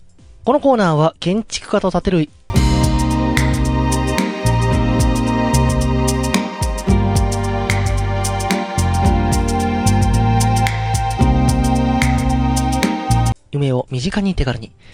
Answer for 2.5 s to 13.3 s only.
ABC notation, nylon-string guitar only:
X:1
M:4/4
L:1/8
Q:"Swing 16ths" 1/4=111
K:Cm
V:1 name="Nylon-string guitar"
[G,B,CEB]6 [G,B,CEB] z | [G,B,CEB]6 [G,B,CEB] z | [G,B,DFB]6 [G,B,DFB] z | [G,B,DFB]6 z2 |
[G,B,CEB]6 [G,B,CEB] z |]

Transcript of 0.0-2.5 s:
このコーナーは建築家と建てる